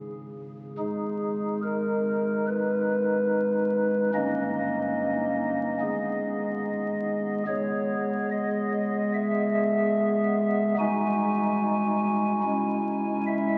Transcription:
0.00 0.74 C#1 medium
0.00 0.74 G#1 medium
0.00 0.74 C#2 medium
0.00 0.74 G#2 medium
0.00 0.74 C#3 medium
0.78 4.10 G#1 medium
0.78 4.10 G#2 medium
0.78 4.10 G#3 soft
0.78 4.10 D#4 soft
0.78 1.61 G#4 medium
1.63 2.45 A#4 medium
2.48 4.10 B4 loud
4.14 5.78 G1 medium
4.14 5.78 G2 medium
4.14 5.78 A#3 soft
4.14 5.78 C#4 medium
4.14 5.78 D#4 soft
4.14 7.44 D#5 loud
5.81 7.43 G#1 medium
5.81 7.43 G#2 medium
5.81 7.43 G#3 medium
5.81 7.43 B3 medium
5.81 7.43 G#4 medium
7.47 10.75 C#1 medium
7.47 10.75 C#2 medium
7.47 10.75 G#3 medium
7.47 10.74 B3 medium
7.47 10.74 G#4 medium
7.47 8.28 C#5 loud
8.31 9.12 D#5 loud
9.14 10.75 E5 loud
10.78 12.40 C1 medium
10.78 12.40 C2 medium
10.78 12.40 G#3 medium
10.78 12.40 D#4 medium
10.78 12.40 F#4 medium
10.78 13.23 G#5 loud
12.43 13.58 C#1 medium
12.43 13.58 C#2 medium
12.43 13.58 G#3 medium
12.43 13.58 C#4 medium
12.43 13.58 E4 medium
13.27 13.58 E5 loud

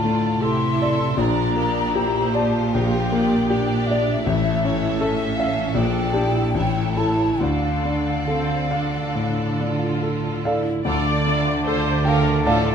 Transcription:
0.00 0.26 A2 soft
0.00 0.38 D3 soft
0.00 0.04 A3 soft
0.00 0.65 A3 soft
0.00 0.41 F4 soft
0.00 0.42 F4 soft
0.00 0.42 A4 soft
0.00 0.39 D5 soft
0.00 0.82 D5 soft
0.00 0.42 A5 medium
0.41 1.16 C3 soft
0.41 1.17 E4 soft
0.41 0.79 G4 soft
0.41 1.02 A4 soft
0.41 1.17 E5 soft
0.41 1.16 C6 medium
0.79 1.17 A4 soft
0.79 1.18 D5 soft
1.16 2.68 A#1 soft
1.16 4.25 A#2 medium
1.16 1.93 D4 soft
1.16 1.55 A#4 soft
1.16 1.93 D5 soft
1.16 2.33 A#5 medium
1.55 2.18 A#3 soft
1.55 1.93 G4 soft
1.92 2.32 E4 soft
1.92 2.72 G4 soft
1.92 2.57 G4 soft
1.92 2.73 C5 soft
2.33 3.49 F4 soft
2.33 2.96 D5 soft
2.33 2.73 A5 medium
2.71 4.22 A#1 soft
2.71 3.48 G4 soft
2.71 3.10 A#4 soft
2.71 3.88 G5 medium
3.12 3.73 A#3 soft
3.12 3.48 D5 medium
3.50 4.26 D4 soft
3.50 4.25 G4 soft
3.50 4.10 G4 soft
3.50 4.24 D5 soft
3.86 5.03 E5 medium
3.91 4.27 D5 soft
4.25 5.71 A1 medium
4.25 5.72 A2 medium
4.25 4.98 E4 soft
4.25 6.52 A4 soft
4.25 4.62 C#5 soft
4.63 5.23 C#4 soft
4.63 4.99 C#5 soft
5.00 5.36 C#4 soft
5.00 5.60 A4 soft
5.00 5.75 E5 medium
5.35 5.74 C#4 soft
5.35 5.74 F5 medium
5.40 5.76 E5 soft
5.74 6.53 A#1 soft
5.74 6.55 A#2 soft
5.74 6.15 D4 soft
5.74 6.55 D5 soft
5.74 6.95 G5 medium
6.13 6.51 D4 soft
6.13 6.53 E4 soft
6.13 6.51 G4 soft
6.54 7.38 A1 soft
6.54 7.40 A2 soft
6.54 7.38 E4 soft
6.54 7.39 A4 soft
6.54 6.94 C#5 soft
6.95 7.36 E4 soft
6.95 7.36 A4 soft
6.95 7.38 C#5 soft
6.95 7.40 A5 medium
7.39 9.12 D2 soft
7.39 10.62 D3 soft
7.39 8.20 D4 soft
7.39 10.62 A4 soft
7.39 10.66 D5 soft
7.39 10.02 F5 medium
7.85 8.55 D4 soft
8.27 8.69 C4 soft
8.27 8.98 A4 soft
8.71 9.59 D4 soft
8.71 9.42 F5 soft
9.15 9.85 A2 soft
9.59 10.29 D4 soft
9.59 10.45 F4 soft
10.03 10.45 A4 soft
10.45 10.87 E4 soft
10.45 11.66 A4 soft
10.45 12.02 D5 soft
10.45 12.02 F5 soft
10.85 12.40 D2 soft
10.85 12.74 D2 soft
10.85 12.74 D3 soft
10.85 12.02 D3 medium
10.85 12.74 A3 soft
10.85 12.74 D4 soft
10.85 11.04 F4 soft
10.85 11.05 A4 soft
10.85 11.62 D5 medium
10.85 12.74 D5 soft
10.85 11.05 F5 soft
10.85 12.74 A5 soft
11.05 11.26 D4 soft
11.05 11.25 F4 soft
11.05 11.27 D5 soft
11.26 11.90 D4 soft
11.26 11.44 F4 soft
11.26 11.46 A4 soft
11.26 11.47 F5 soft
11.45 11.66 D4 soft
11.45 11.63 F4 soft
11.45 11.67 D5 soft
11.65 11.84 F4 soft
11.65 11.84 A4 soft
11.65 12.30 A4 soft
11.65 12.06 C5 soft
11.69 11.86 F5 soft
11.86 12.06 D4 soft
11.86 12.05 F4 soft
11.86 12.07 D5 soft
12.05 12.24 F4 soft
12.05 12.26 A4 soft
12.05 12.44 A#4 soft
12.05 12.45 F5 soft
12.05 12.27 F5 soft
12.05 12.42 G5 soft
12.25 12.45 D4 soft
12.25 12.44 F4 soft
12.25 12.45 D5 soft
12.45 12.74 A2 soft
12.45 12.63 F4 soft
12.45 12.74 A4 soft
12.45 12.63 A4 soft
12.45 12.74 D5 soft
12.45 12.64 F5 soft
12.45 12.74 F5 soft
12.45 12.74 A5 medium
12.64 12.74 D4 soft
12.64 12.74 F4 soft
12.64 12.74 D5 soft

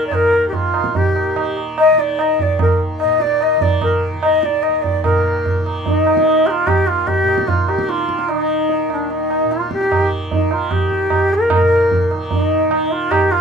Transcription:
0.00 0.24 D#2 medium
0.00 0.80 A#2 medium
0.00 1.36 D#3 medium
0.06 0.15 D5 medium
0.11 0.47 A#4 loud
0.11 tabla na medium
0.11 tabla ge medium
0.24 2.47 D#2 medium
0.33 tabla te medium
0.48 0.55 G4 medium
0.53 0.97 F4 medium
0.53 tabla tin medium
0.53 tabla ge medium
0.74 tabla na medium
0.80 3.03 A#2 medium
0.80 tabla ke medium
0.95 1.57 G4 medium
0.95 tabla tin medium
0.95 tabla ge medium
1.16 tabla na medium
1.36 1.92 D#3 medium
1.36 tabla na medium
1.57 tabla na medium
1.78 2.01 D#5 loud
1.78 tabla na medium
1.92 3.57 D#3 medium
1.98 2.22 D5 medium
1.98 tabla te medium
2.19 2.43 D#5 loud
2.19 tabla na medium
2.39 2.61 D5 medium
2.39 tabla tin medium
2.39 tabla ge medium
2.48 4.69 D#2 medium
2.59 2.80 A#4 medium
2.59 tabla na medium
2.59 tabla ge medium
2.99 3.22 D#5 medium
2.99 tabla na medium
3.03 5.05 A#2 medium
3.20 3.44 D5 medium
3.20 tabla te medium
3.41 3.63 D#5 loud
3.41 tabla na medium
3.57 4.13 D#3 medium
3.57 tabla tin medium
3.57 tabla ge medium
3.61 3.82 D5 medium
3.81 4.02 A#4 medium
3.81 tabla na medium
3.81 tabla ge medium
4.13 5.60 D#3 medium
4.22 4.41 D#5 medium
4.22 tabla na medium
4.41 4.64 D5 medium
4.41 4.46 D#5 medium
4.41 tabla te medium
4.62 4.83 D#5 medium
4.62 tabla na medium
4.69 6.69 D#2 medium
4.82 5.03 D5 medium
4.82 tabla tin medium
4.82 tabla ge medium
5.04 7.23 A#2 medium
5.04 5.61 A#4 medium
5.04 tabla na loud
5.04 tabla ge medium
5.46 tabla tin medium
5.46 tabla ge medium
5.60 6.14 D#3 medium
5.66 tabla na medium
5.84 6.47 D#4 medium
5.84 tabla tin medium
5.84 tabla ge medium
6.07 tabla na medium
6.14 7.78 D#3 medium
6.14 tabla ke medium
6.27 tabla na medium
6.46 6.51 G4 medium
6.46 tabla na medium
6.50 6.68 F4 loud
6.67 8.88 D#2 medium
6.67 6.88 G4 loud
6.67 tabla na medium
6.67 tabla ge medium
6.87 7.08 F4 medium
7.07 7.49 G4 loud
7.07 tabla tin medium
7.07 tabla ge medium
7.23 9.44 A#2 medium
7.28 tabla na medium
7.38 tabla ke medium
7.47 7.70 F4 medium
7.47 tabla tin medium
7.47 tabla ge medium
7.68 7.91 G4 medium
7.68 tabla na medium
7.78 8.34 D#3 medium
7.78 tabla ke medium
7.89 8.30 F4 medium
7.89 tabla te medium
7.98 tabla te medium
8.09 tabla ke medium
8.19 tabla te medium
8.29 8.89 D#4 medium
8.29 tabla na medium
8.34 9.97 D#3 medium
8.69 tabla tin medium
8.88 11.06 D#2 medium
8.88 9.12 D4 medium
8.88 tabla na medium
9.10 9.53 D#4 medium
9.10 tabla tin medium
9.30 tabla na medium
9.44 11.59 A#2 medium
9.51 9.71 F4 medium
9.51 tabla te medium
9.61 tabla te medium
9.71 10.09 G4 medium
9.71 tabla ke medium
9.81 tabla te medium
9.92 tabla na medium
9.92 tabla ge medium
9.97 10.52 D#3 medium
10.31 10.53 D#4 medium
10.31 tabla tin medium
10.31 tabla ge medium
10.51 12.14 D#3 medium
10.51 10.72 F4 medium
10.51 tabla na medium
10.71 11.35 G4 medium
10.71 tabla na medium
10.71 tabla ge medium
10.90 tabla ge medium
11.06 13.23 D#2 medium
11.06 tabla na medium
11.06 tabla ge medium
11.30 11.52 A#4 medium
11.30 tabla te medium
11.50 12.08 A#4 medium
11.50 tabla na loud
11.50 tabla ge loud
11.60 13.40 A#2 medium
11.91 tabla tin medium
11.91 tabla ge medium
12.11 12.70 D#3 medium
12.11 tabla na medium
12.31 12.93 D#4 medium
12.31 tabla tin medium
12.31 tabla ge medium
12.70 13.40 D#3 medium
12.70 tabla na medium
12.91 13.12 F4 medium
13.11 13.33 G4 loud
13.11 tabla na medium
13.11 tabla ge medium
13.23 13.40 D#2 medium
13.31 13.40 F4 loud
13.31 tabla te medium

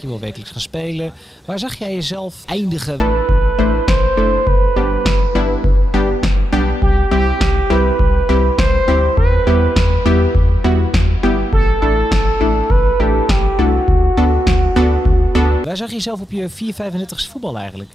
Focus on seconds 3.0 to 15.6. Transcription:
3.00 3.20 A1 loud
3.00 3.17 A3 medium
3.00 3.17 D4 medium
3.00 3.17 E4 medium
3.00 3.17 A4 medium
3.00 3.90 B4 loud
3.29 3.50 A1 loud
3.29 kick loud
3.59 3.79 A1 medium
3.59 3.76 A3 medium
3.59 3.76 D4 medium
3.59 3.76 E4 medium
3.59 3.76 C5 medium
3.88 4.08 A1 loud
3.88 4.48 C5 loud
3.88 kick loud
3.88 snare loud
4.17 4.38 F#1 loud
4.17 4.35 A3 medium
4.17 4.35 D4 medium
4.17 4.35 E4 medium
4.17 4.35 A4 medium
4.47 4.67 G1 loud
4.47 5.64 B4 loud
4.47 kick loud
4.76 4.97 G1 medium
4.76 4.94 G3 medium
4.76 4.94 B3 medium
4.76 4.94 D4 medium
4.76 4.94 G4 medium
5.05 5.26 G1 loud
5.05 kick loud
5.05 snare loud
5.35 5.56 G1 loud
5.35 5.53 G3 medium
5.35 5.53 B3 medium
5.35 5.53 D4 medium
5.35 5.53 E4 loud
5.64 5.85 G1 loud
5.64 kick loud
5.94 6.14 G1 medium
5.94 6.12 G3 medium
5.94 6.12 B3 medium
5.94 6.12 D4 medium
5.94 6.12 G4 loud
6.23 6.44 G1 loud
6.23 kick loud
6.23 snare loud
6.53 6.73 B1 medium
6.53 6.70 G3 medium
6.53 6.70 B3 medium
6.53 6.70 D4 medium
6.53 6.70 G4 loud
6.82 7.03 C2 loud
6.82 7.09 G4 medium
6.82 kick loud
7.11 7.32 C2 loud
7.11 7.29 G3 medium
7.11 7.29 C4 medium
7.11 7.29 E4 medium
7.11 7.29 G4 medium
7.11 7.72 G4 medium
7.41 7.61 C2 loud
7.41 kick loud
7.41 snare loud
7.70 7.91 C2 medium
7.70 7.88 G3 medium
7.70 7.88 C4 medium
7.70 7.88 E4 medium
7.70 7.88 G4 medium
7.70 8.58 B4 loud
7.99 8.20 C2 loud
7.99 kick loud
8.29 8.50 C2 loud
8.29 8.47 G3 medium
8.29 8.47 C4 medium
8.29 8.47 E4 medium
8.29 8.47 G4 medium
8.58 8.79 C2 medium
8.58 9.13 C5 loud
8.58 kick loud
8.58 snare loud
8.88 9.09 D2 medium
8.88 9.06 G3 medium
8.88 9.06 C4 medium
8.88 9.06 E4 medium
8.88 9.06 G4 medium
9.17 9.38 E2 loud
9.17 10.31 B4 loud
9.17 kick loud
9.47 9.67 E2 loud
9.47 9.65 G3 medium
9.47 9.65 B3 medium
9.47 9.65 E4 medium
9.47 9.65 G4 medium
9.76 9.97 E2 loud
9.76 kick loud
9.76 snare loud
10.05 10.26 E2 loud
10.05 10.23 G3 medium
10.05 10.23 B3 medium
10.05 10.23 E4 medium
10.05 10.23 G4 loud
10.35 10.55 E2 loud
10.35 kick loud
10.64 10.85 E2 loud
10.64 10.82 G3 medium
10.64 10.82 B3 medium
10.64 10.82 E4 medium
10.64 10.82 F#4 loud
10.94 11.14 E2 loud
10.94 kick loud
10.94 snare loud
11.23 11.44 G1 medium
11.23 11.41 G3 medium
11.23 11.41 B3 medium
11.23 11.41 E4 medium
11.23 11.41 G4 loud
11.53 11.73 A1 loud
11.53 11.80 A4 loud
11.53 kick loud
11.82 12.03 A1 loud
11.82 12.00 A3 medium
11.82 12.00 D4 medium
11.82 12.00 E4 medium
11.82 12.72 A4 loud
11.82 12.00 A4 medium
12.11 12.32 A1 loud
12.11 kick loud
12.11 snare loud
12.41 12.61 A1 medium
12.41 12.59 A3 medium
12.41 12.59 D4 medium
12.41 12.59 E4 medium
12.41 12.59 A4 medium
12.70 12.91 A1 loud
12.70 13.01 B4 loud
12.70 kick loud
13.00 13.20 A1 loud
13.00 13.17 A3 medium
13.00 13.18 D4 medium
13.00 13.17 E4 medium
13.00 13.17 G4 medium
13.00 13.31 A4 loud
13.29 13.50 A1 loud
13.29 13.60 G4 medium
13.29 kick loud
13.29 snare loud
13.58 13.79 C2 medium
13.58 13.76 A3 medium
13.58 13.76 D4 medium
13.58 13.76 E4 medium
13.58 15.64 F#4 medium
13.58 13.76 A4 medium
13.88 14.09 D2 loud
13.88 kick loud
14.17 14.38 D2 loud
14.17 14.35 B3 medium
14.17 14.35 D4 medium
14.17 14.35 F#4 medium
14.17 14.35 A4 medium
14.47 14.67 D2 loud
14.47 kick loud
14.47 snare loud
14.76 14.97 D2 loud
14.76 14.94 B3 medium
14.76 14.94 D4 medium
14.76 14.94 F#4 medium
14.76 14.94 A4 loud
15.05 15.26 D2 loud
15.05 kick loud
15.35 15.56 D2 loud
15.35 15.53 B3 medium
15.35 15.53 D4 medium
15.35 15.53 F#4 medium
15.35 15.53 A4 loud

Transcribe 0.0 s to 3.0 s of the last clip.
Je wil wekelijks gaan spelen. Waar zag jij jezelf eindigen?